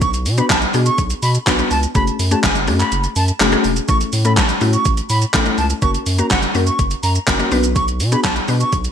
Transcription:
Already playing: sub bass B1, synth pluck B3 D4 F#4 B4
0.02 flute C#6, kick, closed hi-hat, shaker
0.14 closed hi-hat, shaker
0.26 sub bass B2, open hi-hat, shaker
0.38 synth pluck B3 D4 F#4 B4, flute B5, closed hi-hat, shaker
0.50 sub bass B1, flute A5, kick, snare, clap, closed hi-hat, shaker
0.62 closed hi-hat, shaker
0.74 sub bass B2, synth pluck B3 D4 F#4 G#4, open hi-hat, shaker
0.86 flute C#6, closed hi-hat, shaker
0.98 sub bass B1, kick, closed hi-hat, shaker
1.10 closed hi-hat, shaker
1.23 sub bass B2, flute B5, open hi-hat, shaker
1.35 closed hi-hat, shaker
1.46 sub bass B1, synth pluck B3 D4 F#4 B4, kick, snare, clap, closed hi-hat, shaker
1.59 synth pluck B3 D4 F#4 B4, closed hi-hat, shaker
1.71 sub bass C#2, flute A5, open hi-hat, shaker
1.83 closed hi-hat, shaker
1.95 sub bass F#1, synth pluck A3 C#4 F#4 G#4, flute B5, kick, closed hi-hat, shaker
2.07 closed hi-hat, shaker
2.19 sub bass F#2, open hi-hat, shaker
2.31 synth pluck A3 C#4 F#4 G#4, flute A5, closed hi-hat, shaker
2.43 sub bass F#1, flute G#5, kick, snare, clap, closed hi-hat, shaker
2.55 closed hi-hat, shaker
2.68 sub bass F#2, synth pluck A3 C#4 F#4 G#4, open hi-hat, shaker
2.80 flute B5, clap, closed hi-hat, shaker
2.92 sub bass F#1, closed hi-hat, shaker
3.04 closed hi-hat, shaker
3.16 sub bass F#2, flute A5, open hi-hat, shaker
3.28 closed hi-hat, shaker
3.40 sub bass F#1, synth pluck A3 C#4 F#4 G#4, snare, clap, closed hi-hat, shaker
3.52 synth pluck A3 C#4 F#4 G#4, closed hi-hat, shaker
3.64 sub bass E1, open hi-hat, shaker
3.76 closed hi-hat, shaker
3.89 sub bass A1, synth pluck A3 C#4 E4 A4, flute C#6, kick, closed hi-hat, shaker
4.01 closed hi-hat, shaker
4.13 sub bass A2, open hi-hat, shaker
4.25 synth pluck A3 C#4 E4 A4, flute B5, closed hi-hat, shaker
4.37 sub bass A1, flute A5, kick, snare, clap, closed hi-hat, shaker
4.49 closed hi-hat, shaker
4.61 sub bass A2, synth pluck A3 C#4 E4 F#4, open hi-hat, shaker
4.73 flute C#6, closed hi-hat, shaker
4.85 sub bass A1, kick, closed hi-hat, shaker
4.97 closed hi-hat, shaker
5.10 sub bass A2, flute B5, open hi-hat, shaker
5.22 closed hi-hat, shaker
5.34 sub bass A1, synth pluck A3 C#4 E4 A4, kick, snare, clap, closed hi-hat, shaker
5.46 synth pluck A3 C#4 E4 A4, closed hi-hat, shaker
5.58 sub bass C#2, flute A5, open hi-hat, shaker
5.70 closed hi-hat, shaker
5.82 sub bass F#1, synth pluck A#3 C#4 F#4 A#4, flute C#6, kick, closed hi-hat, shaker
5.94 closed hi-hat, shaker
6.06 sub bass F#2, open hi-hat, shaker
6.18 synth pluck A#3 C#4 F#4 A#4, flute A#5, closed hi-hat, shaker
6.30 sub bass F#1, flute F#5, kick, snare, clap, closed hi-hat, shaker
6.43 closed hi-hat, shaker
6.55 sub bass F#2, synth pluck A#3 C#4 F#4 A#4, open hi-hat, shaker
6.67 flute C#6, closed hi-hat, shaker
6.79 sub bass F#1, kick, closed hi-hat, shaker
6.91 closed hi-hat, shaker
7.03 sub bass F#2, flute A#5, open hi-hat, shaker
7.15 closed hi-hat, shaker
7.27 sub bass F#1, synth pluck A#3 C#4 F#4 A#4, kick, snare, clap, closed hi-hat, shaker
7.39 synth pluck A#3 C#4 F#4 A#4, closed hi-hat, shaker
7.51 sub bass B1, synth pluck B3 D4 F#4 B4, open hi-hat, shaker
7.64 closed hi-hat, shaker
7.76 flute C#6, kick, closed hi-hat, shaker
7.88 closed hi-hat, shaker
8.00 sub bass B2, open hi-hat, shaker
8.12 synth pluck B3 D4 F#4 G#4, flute B5, closed hi-hat, shaker
8.24 sub bass B1, flute A5, kick, snare, clap, closed hi-hat, shaker
8.36 closed hi-hat, shaker
8.48 sub bass B2, synth pluck B3 D4 F#4 B4, open hi-hat, shaker
8.60 flute C#6, closed hi-hat, shaker
8.73 sub bass B1, kick, closed hi-hat, shaker
8.84 closed hi-hat, shaker

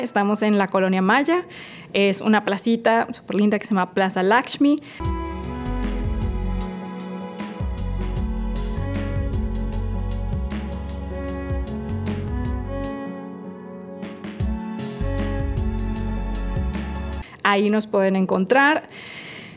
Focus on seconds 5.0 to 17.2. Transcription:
Already playing: upright bass C#2, felt piano F#2 F#3 A3 F#4, string section F#3 E4 G#4 B4, cello E4
5.05 felt piano F#3, kick, closed hi-hat
5.43 felt piano C#3, cello B3, closed hi-hat
5.65 upright bass F#1, closed hi-hat
5.82 felt piano G#3, snare, closed hi-hat
6.04 cello A3, kick
6.21 felt piano F#4, kick, closed hi-hat
6.44 cello F#3
6.60 felt piano A3, closed hi-hat
6.82 felt piano F#3
7.00 closed hi-hat
7.21 felt piano F#3
7.39 snare, closed hi-hat
7.59 felt piano F#2, kick
7.77 upright bass F#1, closed hi-hat
7.99 felt piano F#4, snare
8.16 felt piano F#3, cello A3, string section C#4, kick, closed hi-hat
8.55 felt piano C#3, open hi-hat
8.77 upright bass F#1, cello C#4
8.94 felt piano G#3, snare, closed hi-hat
9.16 kick
9.33 cello A3, felt piano F#4, kick, closed hi-hat
9.55 closed hi-hat
9.72 upright bass F#1, felt piano A3, closed hi-hat
9.93 felt piano F#3
10.11 closed hi-hat
10.32 upright bass C#2, felt piano F#3, kick
10.51 snare, closed hi-hat
10.71 felt piano F#2, closed hi-hat
10.89 closed hi-hat
11.10 cello C#4, felt piano F#4
11.28 felt piano F#3, closed hi-hat
11.50 kick
11.67 felt piano C#3, cello A3, closed hi-hat
11.89 upright bass F#1, closed hi-hat
12.06 felt piano G#3, snare, closed hi-hat
12.28 cello B3, kick
12.45 felt piano F#4, kick, closed hi-hat
12.68 cello C#4
12.84 felt piano A3, closed hi-hat
13.06 felt piano F#3
13.44 felt piano F#3
14.02 snare
14.24 snare
14.39 string section F#3 C#4 E4 A5, felt piano F#3, cello A3, kick, closed hi-hat
14.79 felt piano C#3, open hi-hat
15.01 upright bass F#1, cello C#4
15.18 felt piano G#3, snare, closed hi-hat
15.40 kick
15.56 cello A3, felt piano F#4, kick, closed hi-hat
15.79 closed hi-hat
15.95 upright bass F#1, felt piano A3, closed hi-hat
16.17 felt piano F#3
16.35 closed hi-hat
16.56 upright bass C#2, felt piano F#3, kick
16.74 snare, closed hi-hat
16.95 felt piano F#2, closed hi-hat
17.13 closed hi-hat

